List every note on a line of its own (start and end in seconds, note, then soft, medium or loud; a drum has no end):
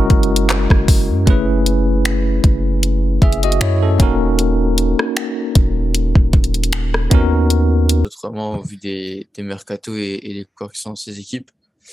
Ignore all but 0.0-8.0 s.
0.00 0.67 F#1 loud
0.00 1.23 G#3 medium
0.00 1.24 C#4 medium
0.00 1.24 E4 medium
0.00 1.25 F#4 medium
0.00 1.26 A#4 medium
0.00 1.29 D#5 medium
0.10 kick loud
0.10 closed hi-hat soft
0.23 closed hi-hat soft
0.36 closed hi-hat medium
0.49 clap loud
0.49 closed hi-hat medium
0.70 1.11 F#1 loud
0.70 kick loud
0.70 cross-stick medium
0.88 kick loud
0.88 open hi-hat medium
1.09 1.26 F#2 loud
1.26 2.40 F#1 loud
1.26 3.95 A3 medium
1.26 3.18 C#4 medium
1.26 3.18 E4 medium
1.26 3.19 G#4 medium
1.26 kick loud
1.26 closed hi-hat medium
1.30 3.20 B4 medium
1.66 closed hi-hat medium
2.05 finger snap loud
2.05 closed hi-hat medium
2.44 3.19 F#1 medium
2.44 kick medium
2.44 closed hi-hat medium
2.83 closed hi-hat medium
3.22 3.59 F#1 medium
3.22 3.43 G#4 medium
3.22 3.42 E5 medium
3.22 kick medium
3.22 closed hi-hat soft
3.32 closed hi-hat soft
3.43 3.61 F#4 medium
3.43 3.60 D#5 medium
3.43 closed hi-hat soft
3.52 closed hi-hat medium
3.61 3.98 F#2 loud
3.61 3.82 E4 medium
3.61 3.81 C#5 medium
3.61 finger snap loud
3.61 closed hi-hat medium
3.83 3.98 C#4 medium
3.83 4.19 A4 medium
3.98 4.95 D#1 loud
3.98 7.07 A#3 medium
3.98 7.07 C#4 medium
3.98 7.08 D#4 medium
3.98 7.08 F#4 medium
3.98 kick loud
3.98 closed hi-hat medium
4.03 7.09 A#4 medium
4.39 closed hi-hat medium
4.78 closed hi-hat medium
4.99 cross-stick medium
5.17 finger snap loud
5.17 closed hi-hat medium
5.55 6.13 D#1 loud
5.55 kick medium
5.55 closed hi-hat medium
5.95 closed hi-hat medium
6.15 6.33 D#1 loud
6.15 kick medium
6.33 7.08 D#1 loud
6.33 kick medium
6.33 closed hi-hat soft
6.44 closed hi-hat soft
6.54 closed hi-hat soft
6.64 closed hi-hat medium
6.73 finger snap loud
6.73 closed hi-hat medium
6.94 cross-stick medium
7.10 8.05 D#2 loud
7.10 8.05 B3 medium
7.10 8.05 C#4 medium
7.10 8.05 D#4 medium
7.10 8.05 F#4 medium
7.10 kick loud
7.10 closed hi-hat medium
7.14 8.05 A#4 medium
7.50 closed hi-hat medium
7.89 closed hi-hat medium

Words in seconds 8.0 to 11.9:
autrement au vu des, des mercatos et, et les coureurs qui sont ces équipes.